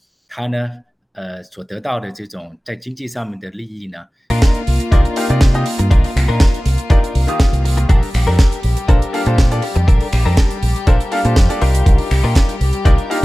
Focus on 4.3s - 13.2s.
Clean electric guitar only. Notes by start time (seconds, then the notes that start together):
4.30 D4 D#4 F4 A#4
4.91 D4 D#4 F4 A#4
5.66 muted clean electric guitar stroke
5.79 muted clean electric guitar stroke
5.91 D4 D#4 F4 A#4
6.28 D4 D#4 F4 A#4
6.90 D4 D#4 F4 A#4
7.65 muted clean electric guitar stroke
7.77 muted clean electric guitar stroke
7.89 D4 A4 A#4
8.27 D4 A4 A#4
8.88 D4 A4 A#4
9.63 muted clean electric guitar stroke
9.76 muted clean electric guitar stroke
9.88 D4 A4 A#4
10.25 D4 A4 A#4
10.87 D4 A4 A#4
11.61 D4 D#4 F4 A#4
12.23 D4 D#4 F4 A#4
12.85 D4 D#4 F4 A#4